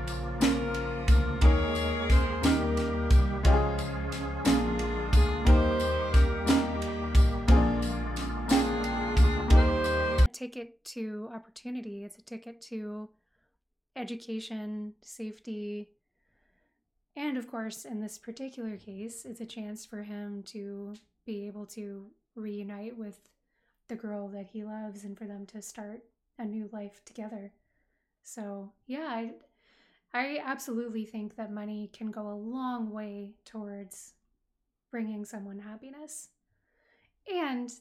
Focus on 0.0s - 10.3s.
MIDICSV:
0, 0, Header, 1, 6, 480
1, 0, Start_track
1, 0, Tempo, 673401
1, 1015, Time_signature, 6, 3, 24, 8
1, 7313, End_track
2, 0, Start_track
2, 0, Title_t, "Saxophone section"
2, 0, Program_c, 0, 65
2, 319, Note_on_c, 0, 61, 68
2, 320, Note_on_c, 0, 65, 61
2, 331, Note_on_c, 0, 70, 88
2, 765, Note_off_c, 0, 70, 0
2, 795, Note_on_c, 0, 70, 90
2, 999, Note_off_c, 0, 61, 0
2, 999, Note_off_c, 0, 65, 0
2, 1009, Note_off_c, 0, 70, 0
2, 1024, Note_on_c, 0, 70, 79
2, 1030, Note_on_c, 0, 68, 83
2, 1031, Note_on_c, 0, 73, 96
2, 1475, Note_off_c, 0, 73, 0
2, 1503, Note_on_c, 0, 72, 88
2, 1712, Note_off_c, 0, 70, 0
2, 1714, Note_off_c, 0, 68, 0
2, 1739, Note_off_c, 0, 72, 0
2, 1754, Note_on_c, 0, 70, 82
2, 1755, Note_on_c, 0, 63, 56
2, 1756, Note_on_c, 0, 67, 60
2, 2285, Note_off_c, 0, 70, 0
2, 2437, Note_off_c, 0, 63, 0
2, 2438, Note_off_c, 0, 67, 0
2, 3205, Note_on_c, 0, 62, 65
2, 3205, Note_on_c, 0, 65, 70
2, 3205, Note_on_c, 0, 68, 79
2, 3642, Note_off_c, 0, 68, 0
2, 3667, Note_on_c, 0, 68, 99
2, 3882, Note_off_c, 0, 62, 0
2, 3882, Note_off_c, 0, 65, 0
2, 3885, Note_off_c, 0, 68, 0
2, 3898, Note_on_c, 0, 72, 102
2, 3916, Note_on_c, 0, 63, 76
2, 3916, Note_on_c, 0, 67, 74
2, 4363, Note_on_c, 0, 70, 93
2, 4377, Note_off_c, 0, 72, 0
2, 4597, Note_off_c, 0, 63, 0
2, 4598, Note_off_c, 0, 67, 0
2, 4610, Note_off_c, 0, 70, 0
2, 4618, Note_on_c, 0, 67, 75
2, 4635, Note_on_c, 0, 58, 55
2, 4636, Note_on_c, 0, 63, 62
2, 5157, Note_off_c, 0, 67, 0
2, 5317, Note_off_c, 0, 58, 0
2, 5318, Note_off_c, 0, 63, 0
2, 6059, Note_on_c, 0, 65, 62
2, 6062, Note_on_c, 0, 62, 70
2, 6074, Note_on_c, 0, 68, 96
2, 6516, Note_off_c, 0, 68, 0
2, 6559, Note_on_c, 0, 68, 89
2, 6749, Note_off_c, 0, 65, 0
2, 6751, Note_off_c, 0, 62, 0
2, 6772, Note_off_c, 0, 68, 0
2, 6803, Note_on_c, 0, 63, 82
2, 6805, Note_on_c, 0, 72, 110
2, 6809, Note_on_c, 0, 67, 79
2, 7271, Note_off_c, 0, 72, 0
2, 7283, Note_on_c, 0, 70, 88
2, 7313, Note_off_c, 0, 63, 0
2, 7313, Note_off_c, 0, 67, 0
2, 7313, Note_off_c, 0, 70, 0
2, 7313, End_track
3, 0, Start_track
3, 0, Title_t, "Upright piano"
3, 0, Program_c, 1, 0
3, 0, Control_c, 1, 64, 127
3, 0, Note_on_c, 1, 46, 78
3, 0, Note_on_c, 1, 58, 91
3, 0, Note_on_c, 1, 61, 90
3, 0, Note_on_c, 1, 65, 89
3, 0, Note_on_c, 1, 70, 103
3, 131, Note_off_c, 1, 58, 0
3, 135, Note_off_c, 1, 61, 0
3, 139, Note_off_c, 1, 65, 0
3, 143, Note_off_c, 1, 70, 0
3, 266, Note_off_c, 1, 46, 0
3, 286, Note_on_c, 1, 58, 70
3, 294, Note_on_c, 1, 61, 60
3, 301, Note_on_c, 1, 65, 63
3, 306, Note_on_c, 1, 70, 78
3, 854, Note_off_c, 1, 58, 0
3, 857, Note_off_c, 1, 61, 0
3, 861, Note_off_c, 1, 65, 0
3, 863, Note_off_c, 1, 70, 0
3, 1006, Note_on_c, 1, 58, 78
3, 1012, Note_on_c, 1, 63, 66
3, 1015, Note_on_c, 1, 51, 68
3, 1022, Note_on_c, 1, 68, 65
3, 1024, Control_c, 1, 64, 0
3, 1029, Note_on_c, 1, 70, 87
3, 1169, Control_c, 1, 64, 127
3, 1574, Note_off_c, 1, 58, 0
3, 1577, Note_off_c, 1, 63, 0
3, 1582, Note_off_c, 1, 68, 0
3, 1585, Note_off_c, 1, 70, 0
3, 1707, Note_off_c, 1, 51, 0
3, 1724, Note_on_c, 1, 58, 68
3, 1734, Note_on_c, 1, 63, 63
3, 1740, Note_on_c, 1, 51, 59
3, 1740, Note_on_c, 1, 67, 62
3, 1745, Control_c, 1, 64, 0
3, 1751, Note_on_c, 1, 70, 78
3, 1871, Control_c, 1, 64, 127
3, 2293, Note_off_c, 1, 58, 0
3, 2298, Note_off_c, 1, 63, 0
3, 2301, Note_off_c, 1, 67, 0
3, 2307, Note_off_c, 1, 70, 0
3, 2430, Note_off_c, 1, 51, 0
3, 2447, Note_on_c, 1, 56, 91
3, 2457, Note_on_c, 1, 61, 85
3, 2460, Note_on_c, 1, 49, 78
3, 2464, Note_on_c, 1, 65, 84
3, 2465, Control_c, 1, 64, 0
3, 2476, Note_on_c, 1, 67, 85
3, 2512, Note_off_c, 1, 67, 0
3, 2516, Note_on_c, 1, 68, 101
3, 2596, Control_c, 1, 64, 127
3, 3014, Note_off_c, 1, 56, 0
3, 3019, Note_off_c, 1, 61, 0
3, 3023, Note_off_c, 1, 65, 0
3, 3049, Note_off_c, 1, 68, 0
3, 3150, Note_off_c, 1, 49, 0
3, 3168, Note_on_c, 1, 58, 68
3, 3174, Note_on_c, 1, 62, 69
3, 3179, Note_on_c, 1, 46, 64
3, 3186, Control_c, 1, 64, 0
3, 3187, Note_on_c, 1, 65, 63
3, 3192, Note_on_c, 1, 68, 73
3, 3294, Control_c, 1, 64, 127
3, 3735, Note_off_c, 1, 58, 0
3, 3738, Note_off_c, 1, 62, 0
3, 3744, Note_off_c, 1, 65, 0
3, 3747, Note_off_c, 1, 68, 0
3, 3869, Note_off_c, 1, 46, 0
3, 3884, Note_on_c, 1, 58, 84
3, 3891, Note_on_c, 1, 63, 76
3, 3896, Note_on_c, 1, 51, 65
3, 3897, Note_on_c, 1, 67, 65
3, 3905, Control_c, 1, 64, 0
3, 3905, Note_on_c, 1, 70, 92
3, 4028, Control_c, 1, 64, 127
3, 4453, Note_off_c, 1, 58, 0
3, 4456, Note_off_c, 1, 63, 0
3, 4459, Note_off_c, 1, 67, 0
3, 4463, Note_off_c, 1, 70, 0
3, 4588, Note_off_c, 1, 51, 0
3, 4606, Note_on_c, 1, 58, 76
3, 4613, Note_on_c, 1, 63, 60
3, 4625, Note_on_c, 1, 67, 66
3, 4632, Note_on_c, 1, 70, 77
3, 5174, Note_off_c, 1, 58, 0
3, 5177, Note_off_c, 1, 63, 0
3, 5183, Note_off_c, 1, 67, 0
3, 5187, Note_off_c, 1, 70, 0
3, 5330, Note_on_c, 1, 58, 94
3, 5337, Note_on_c, 1, 60, 68
3, 5341, Note_on_c, 1, 46, 78
3, 5344, Control_c, 1, 64, 0
3, 5344, Note_on_c, 1, 65, 83
3, 5357, Note_on_c, 1, 68, 107
3, 5382, Note_off_c, 1, 60, 0
3, 5388, Note_on_c, 1, 62, 94
3, 5467, Control_c, 1, 64, 127
3, 5896, Note_off_c, 1, 58, 0
3, 5903, Note_off_c, 1, 65, 0
3, 5909, Note_off_c, 1, 68, 0
3, 5925, Note_off_c, 1, 62, 0
3, 6030, Note_off_c, 1, 46, 0
3, 6044, Note_on_c, 1, 58, 75
3, 6051, Note_on_c, 1, 61, 49
3, 6061, Note_on_c, 1, 65, 66
3, 6070, Note_on_c, 1, 79, 79
3, 6097, Note_on_c, 1, 62, 62
3, 6099, Note_off_c, 1, 61, 0
3, 6613, Note_off_c, 1, 58, 0
3, 6622, Note_off_c, 1, 65, 0
3, 6626, Note_off_c, 1, 79, 0
3, 6640, Note_off_c, 1, 62, 0
3, 6758, Note_on_c, 1, 58, 80
3, 6770, Note_on_c, 1, 63, 72
3, 6771, Note_on_c, 1, 51, 71
3, 6775, Note_on_c, 1, 67, 71
3, 6784, Note_on_c, 1, 69, 62
3, 6787, Control_c, 1, 64, 0
3, 6826, Note_off_c, 1, 69, 0
3, 6831, Note_on_c, 1, 70, 78
3, 6892, Control_c, 1, 64, 127
3, 7313, Note_off_c, 1, 51, 0
3, 7313, Note_off_c, 1, 58, 0
3, 7313, Note_off_c, 1, 63, 0
3, 7313, Note_off_c, 1, 67, 0
3, 7313, Note_off_c, 1, 70, 0
3, 7313, End_track
4, 0, Start_track
4, 0, Title_t, "Tonewheel organ"
4, 0, Program_c, 2, 16
4, 0, Note_on_c, 2, 49, 70
4, 0, Note_on_c, 2, 53, 60
4, 0, Note_on_c, 2, 58, 63
4, 0, Note_on_c, 2, 65, 66
4, 987, Note_off_c, 2, 65, 0
4, 996, Note_off_c, 2, 49, 0
4, 998, Note_off_c, 2, 53, 0
4, 1004, Note_on_c, 2, 56, 66
4, 1006, Note_on_c, 2, 51, 58
4, 1006, Note_on_c, 2, 68, 74
4, 1723, Note_off_c, 2, 56, 0
4, 1724, Note_off_c, 2, 68, 0
4, 1725, Note_on_c, 2, 67, 76
4, 1727, Note_on_c, 2, 55, 59
4, 2424, Note_off_c, 2, 58, 0
4, 2437, Note_off_c, 2, 51, 0
4, 2443, Note_off_c, 2, 67, 0
4, 2445, Note_off_c, 2, 55, 0
4, 2448, Note_on_c, 2, 68, 72
4, 2450, Note_on_c, 2, 53, 60
4, 2454, Note_on_c, 2, 56, 61
4, 2455, Note_on_c, 2, 61, 58
4, 3165, Note_off_c, 2, 68, 0
4, 3166, Note_off_c, 2, 53, 0
4, 3168, Note_off_c, 2, 61, 0
4, 3185, Note_on_c, 2, 65, 73
4, 3186, Note_on_c, 2, 58, 66
4, 3188, Note_on_c, 2, 50, 65
4, 3881, Note_off_c, 2, 56, 0
4, 3888, Note_on_c, 2, 51, 63
4, 3888, Note_on_c, 2, 55, 58
4, 3889, Note_on_c, 2, 67, 68
4, 3893, Note_off_c, 2, 65, 0
4, 3895, Note_off_c, 2, 50, 0
4, 5317, Note_off_c, 2, 51, 0
4, 5317, Note_off_c, 2, 55, 0
4, 5318, Note_off_c, 2, 67, 0
4, 5331, Note_on_c, 2, 65, 74
4, 5332, Note_on_c, 2, 56, 60
4, 5335, Note_on_c, 2, 50, 67
4, 6759, Note_off_c, 2, 65, 0
4, 6760, Note_off_c, 2, 56, 0
4, 6761, Note_off_c, 2, 50, 0
4, 6773, Note_on_c, 2, 55, 61
4, 6776, Note_on_c, 2, 51, 65
4, 6777, Note_on_c, 2, 67, 75
4, 7313, Note_off_c, 2, 51, 0
4, 7313, Note_off_c, 2, 55, 0
4, 7313, Note_off_c, 2, 58, 0
4, 7313, Note_off_c, 2, 67, 0
4, 7313, End_track
5, 0, Start_track
5, 0, Title_t, "Tine electric piano"
5, 0, Program_c, 3, 4
5, 0, Note_on_c, 3, 34, 98
5, 746, Note_off_c, 3, 34, 0
5, 771, Note_on_c, 3, 38, 99
5, 994, Note_off_c, 3, 38, 0
5, 1011, Note_on_c, 3, 39, 93
5, 1705, Note_off_c, 3, 39, 0
5, 1736, Note_on_c, 3, 39, 91
5, 2214, Note_on_c, 3, 36, 88
5, 2216, Note_off_c, 3, 39, 0
5, 2436, Note_off_c, 3, 36, 0
5, 2458, Note_on_c, 3, 37, 85
5, 3149, Note_off_c, 3, 37, 0
5, 3180, Note_on_c, 3, 34, 102
5, 3630, Note_off_c, 3, 34, 0
5, 3656, Note_on_c, 3, 38, 97
5, 3877, Note_off_c, 3, 38, 0
5, 3896, Note_on_c, 3, 39, 99
5, 5096, Note_off_c, 3, 39, 0
5, 5096, Note_on_c, 3, 33, 90
5, 5317, Note_off_c, 3, 33, 0
5, 5337, Note_on_c, 3, 34, 105
5, 6508, Note_off_c, 3, 34, 0
5, 6533, Note_on_c, 3, 38, 94
5, 6755, Note_off_c, 3, 38, 0
5, 6780, Note_on_c, 3, 39, 88
5, 7313, Note_off_c, 3, 39, 0
5, 7313, End_track
6, 0, Start_track
6, 0, Title_t, "Drums"
6, 53, Note_on_c, 9, 51, 50
6, 53, Note_on_c, 9, 54, 47
6, 124, Note_off_c, 9, 51, 0
6, 125, Note_off_c, 9, 54, 0
6, 292, Note_on_c, 9, 54, 90
6, 295, Note_on_c, 9, 51, 67
6, 301, Note_on_c, 9, 38, 112
6, 363, Note_off_c, 9, 54, 0
6, 366, Note_off_c, 9, 51, 0
6, 372, Note_off_c, 9, 38, 0
6, 530, Note_on_c, 9, 51, 49
6, 602, Note_off_c, 9, 51, 0
6, 769, Note_on_c, 9, 51, 59
6, 770, Note_on_c, 9, 36, 88
6, 772, Note_on_c, 9, 54, 55
6, 840, Note_off_c, 9, 51, 0
6, 842, Note_off_c, 9, 36, 0
6, 843, Note_off_c, 9, 54, 0
6, 1007, Note_on_c, 9, 51, 64
6, 1012, Note_on_c, 9, 36, 95
6, 1079, Note_off_c, 9, 51, 0
6, 1084, Note_off_c, 9, 36, 0
6, 1248, Note_on_c, 9, 54, 52
6, 1255, Note_on_c, 9, 51, 40
6, 1319, Note_off_c, 9, 54, 0
6, 1326, Note_off_c, 9, 51, 0
6, 1495, Note_on_c, 9, 36, 81
6, 1496, Note_on_c, 9, 51, 49
6, 1500, Note_on_c, 9, 54, 45
6, 1502, Note_on_c, 9, 38, 38
6, 1566, Note_off_c, 9, 36, 0
6, 1567, Note_off_c, 9, 51, 0
6, 1571, Note_off_c, 9, 54, 0
6, 1573, Note_off_c, 9, 38, 0
6, 1734, Note_on_c, 9, 54, 86
6, 1737, Note_on_c, 9, 51, 72
6, 1743, Note_on_c, 9, 38, 98
6, 1805, Note_off_c, 9, 54, 0
6, 1808, Note_off_c, 9, 51, 0
6, 1814, Note_off_c, 9, 38, 0
6, 1976, Note_on_c, 9, 51, 53
6, 1984, Note_on_c, 9, 38, 41
6, 2047, Note_off_c, 9, 51, 0
6, 2055, Note_off_c, 9, 38, 0
6, 2213, Note_on_c, 9, 51, 58
6, 2214, Note_on_c, 9, 36, 88
6, 2224, Note_on_c, 9, 54, 55
6, 2284, Note_off_c, 9, 51, 0
6, 2286, Note_off_c, 9, 36, 0
6, 2295, Note_off_c, 9, 54, 0
6, 2457, Note_on_c, 9, 51, 69
6, 2459, Note_on_c, 9, 36, 90
6, 2528, Note_off_c, 9, 51, 0
6, 2530, Note_off_c, 9, 36, 0
6, 2698, Note_on_c, 9, 51, 43
6, 2699, Note_on_c, 9, 54, 52
6, 2769, Note_off_c, 9, 51, 0
6, 2770, Note_off_c, 9, 54, 0
6, 2938, Note_on_c, 9, 51, 52
6, 2942, Note_on_c, 9, 54, 45
6, 2944, Note_on_c, 9, 38, 37
6, 3009, Note_off_c, 9, 51, 0
6, 3014, Note_off_c, 9, 54, 0
6, 3015, Note_off_c, 9, 38, 0
6, 3171, Note_on_c, 9, 54, 78
6, 3175, Note_on_c, 9, 51, 72
6, 3181, Note_on_c, 9, 38, 105
6, 3243, Note_off_c, 9, 54, 0
6, 3246, Note_off_c, 9, 51, 0
6, 3252, Note_off_c, 9, 38, 0
6, 3415, Note_on_c, 9, 51, 57
6, 3486, Note_off_c, 9, 51, 0
6, 3656, Note_on_c, 9, 36, 84
6, 3657, Note_on_c, 9, 54, 60
6, 3658, Note_on_c, 9, 51, 62
6, 3728, Note_off_c, 9, 36, 0
6, 3728, Note_off_c, 9, 54, 0
6, 3729, Note_off_c, 9, 51, 0
6, 3896, Note_on_c, 9, 51, 75
6, 3897, Note_on_c, 9, 36, 99
6, 3967, Note_off_c, 9, 51, 0
6, 3968, Note_off_c, 9, 36, 0
6, 4132, Note_on_c, 9, 54, 50
6, 4138, Note_on_c, 9, 51, 39
6, 4203, Note_off_c, 9, 54, 0
6, 4210, Note_off_c, 9, 51, 0
6, 4375, Note_on_c, 9, 54, 52
6, 4377, Note_on_c, 9, 36, 85
6, 4377, Note_on_c, 9, 51, 51
6, 4383, Note_on_c, 9, 38, 38
6, 4447, Note_off_c, 9, 54, 0
6, 4448, Note_off_c, 9, 36, 0
6, 4448, Note_off_c, 9, 51, 0
6, 4454, Note_off_c, 9, 38, 0
6, 4613, Note_on_c, 9, 54, 93
6, 4618, Note_on_c, 9, 51, 70
6, 4624, Note_on_c, 9, 38, 106
6, 4684, Note_off_c, 9, 54, 0
6, 4690, Note_off_c, 9, 51, 0
6, 4695, Note_off_c, 9, 38, 0
6, 4860, Note_on_c, 9, 51, 56
6, 4931, Note_off_c, 9, 51, 0
6, 5095, Note_on_c, 9, 36, 94
6, 5097, Note_on_c, 9, 51, 60
6, 5097, Note_on_c, 9, 54, 58
6, 5166, Note_off_c, 9, 36, 0
6, 5168, Note_off_c, 9, 51, 0
6, 5169, Note_off_c, 9, 54, 0
6, 5333, Note_on_c, 9, 51, 75
6, 5335, Note_on_c, 9, 36, 101
6, 5404, Note_off_c, 9, 51, 0
6, 5406, Note_off_c, 9, 36, 0
6, 5576, Note_on_c, 9, 54, 50
6, 5580, Note_on_c, 9, 51, 40
6, 5647, Note_off_c, 9, 54, 0
6, 5651, Note_off_c, 9, 51, 0
6, 5818, Note_on_c, 9, 54, 45
6, 5822, Note_on_c, 9, 51, 52
6, 5828, Note_on_c, 9, 38, 35
6, 5889, Note_off_c, 9, 54, 0
6, 5894, Note_off_c, 9, 51, 0
6, 5900, Note_off_c, 9, 38, 0
6, 6052, Note_on_c, 9, 54, 99
6, 6061, Note_on_c, 9, 51, 70
6, 6067, Note_on_c, 9, 38, 115
6, 6123, Note_off_c, 9, 54, 0
6, 6133, Note_off_c, 9, 51, 0
6, 6138, Note_off_c, 9, 38, 0
6, 6300, Note_on_c, 9, 51, 53
6, 6371, Note_off_c, 9, 51, 0
6, 6535, Note_on_c, 9, 36, 91
6, 6538, Note_on_c, 9, 51, 61
6, 6544, Note_on_c, 9, 54, 57
6, 6606, Note_off_c, 9, 36, 0
6, 6609, Note_off_c, 9, 51, 0
6, 6615, Note_off_c, 9, 54, 0
6, 6773, Note_on_c, 9, 51, 67
6, 6777, Note_on_c, 9, 36, 107
6, 6844, Note_off_c, 9, 51, 0
6, 6848, Note_off_c, 9, 36, 0
6, 7014, Note_on_c, 9, 54, 53
6, 7024, Note_on_c, 9, 51, 40
6, 7086, Note_off_c, 9, 54, 0
6, 7096, Note_off_c, 9, 51, 0
6, 7257, Note_on_c, 9, 54, 51
6, 7260, Note_on_c, 9, 36, 85
6, 7263, Note_on_c, 9, 51, 52
6, 7313, Note_off_c, 9, 36, 0
6, 7313, Note_off_c, 9, 51, 0
6, 7313, Note_off_c, 9, 54, 0
6, 7313, End_track
0, 0, End_of_file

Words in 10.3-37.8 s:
ticket to opportunity. It's a ticket to education, safety, and of course, in this particular case, it's a chance for him to be able to reunite with the girl that he loves and for them to start a new life together. So, yeah, I, I absolutely think that money can go a long way towards bringing someone happiness. And